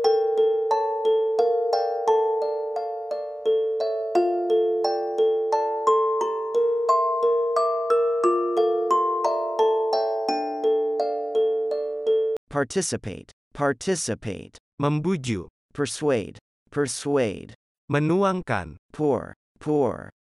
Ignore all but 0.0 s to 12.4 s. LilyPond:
\new Staff \with { instrumentName = "Music box" } { \time 3/4 \key d \minor \tempo 4 = 88 << { g''4 a''4 f''8 g''8 | a''2~ a''8 r8 | f''4 g''4 a''8 c'''8 | bes''4 c'''4 d'''8 e'''8 |
d'''4 c'''8 bes''8 a''8 g''8 | g''4 f''4. r8 | } \\ { a'8 a'8 cis''8 a'8 bes'8 <d'' f''>8 | a'8 d''8 f''8 d''8 a'8 <cis'' e''>8 | f'8 a'8 d''8 a'8 d''8 a'8 | g'8 bes'8 e''8 bes'8 e''8 bes'8 |
f'8 <a' f''>8 g'8 <d'' e''>8 a'8 <cis'' e''>8 | d'8 a'8 d''8 a'8 d''8 a'8 | } >> }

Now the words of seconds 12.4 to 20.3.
participate, participate, membujuk, persuade, persuade, menuangkan, pour, pour,